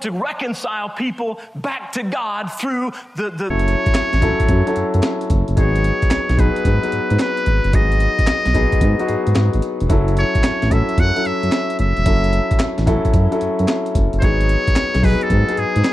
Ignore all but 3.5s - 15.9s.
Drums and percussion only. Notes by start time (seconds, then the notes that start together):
3.59 closed hi-hat
3.68 closed hi-hat
3.86 kick, closed hi-hat
3.95 snare, clap, closed hi-hat
4.13 snare, closed hi-hat
4.22 kick, closed hi-hat
4.40 kick, closed hi-hat
4.48 kick, closed hi-hat
4.67 closed hi-hat
4.76 closed hi-hat
4.94 closed hi-hat
5.03 snare, clap, closed hi-hat
5.21 closed hi-hat
5.30 kick, closed hi-hat
5.48 closed hi-hat
5.57 kick, closed hi-hat
5.76 closed hi-hat
5.84 closed hi-hat
6.02 kick, closed hi-hat
6.11 snare, clap, closed hi-hat
6.29 snare, closed hi-hat
6.38 kick, closed hi-hat
6.56 closed hi-hat
6.65 kick, closed hi-hat
6.83 closed hi-hat
6.92 closed hi-hat
7.10 closed hi-hat
7.19 snare, clap, closed hi-hat
7.37 closed hi-hat
7.46 closed hi-hat
7.64 closed hi-hat
7.73 kick, closed hi-hat
7.92 closed hi-hat
8.00 closed hi-hat
8.19 kick, closed hi-hat
8.27 snare, clap, closed hi-hat
8.45 snare, closed hi-hat
8.54 kick, closed hi-hat
8.72 kick, closed hi-hat
8.81 kick, closed hi-hat
8.99 closed hi-hat
9.08 closed hi-hat
9.27 closed hi-hat
9.35 snare, clap, closed hi-hat
9.53 closed hi-hat
9.62 closed hi-hat
9.80 closed hi-hat
9.90 kick, closed hi-hat
10.08 closed hi-hat
10.17 closed hi-hat
10.35 kick, closed hi-hat
10.44 snare, clap, closed hi-hat
10.62 snare, closed hi-hat
10.71 kick, closed hi-hat
10.89 closed hi-hat
10.98 kick, closed hi-hat
11.16 closed hi-hat
11.25 closed hi-hat
11.43 closed hi-hat
11.52 snare, clap, closed hi-hat
11.70 closed hi-hat
11.79 closed hi-hat
11.97 closed hi-hat
12.06 kick, closed hi-hat
12.24 closed hi-hat
12.33 closed hi-hat
12.51 kick, closed hi-hat
12.60 snare, clap, closed hi-hat
12.78 snare, closed hi-hat
12.87 kick, closed hi-hat
13.05 kick, closed hi-hat
13.14 kick, closed hi-hat
13.32 closed hi-hat
13.41 closed hi-hat
13.59 closed hi-hat
13.68 snare, clap, closed hi-hat
13.86 closed hi-hat
13.95 kick, closed hi-hat
14.13 closed hi-hat
14.22 kick, closed hi-hat
14.41 closed hi-hat
14.49 closed hi-hat
14.67 kick, closed hi-hat
14.76 snare, clap, closed hi-hat
14.94 snare, closed hi-hat
15.03 kick, open hi-hat
15.21 closed hi-hat
15.30 kick, closed hi-hat
15.49 closed hi-hat
15.57 closed hi-hat
15.76 closed hi-hat
15.84 snare, clap, closed hi-hat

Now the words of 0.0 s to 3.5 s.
to reconcile people back to God through the, the,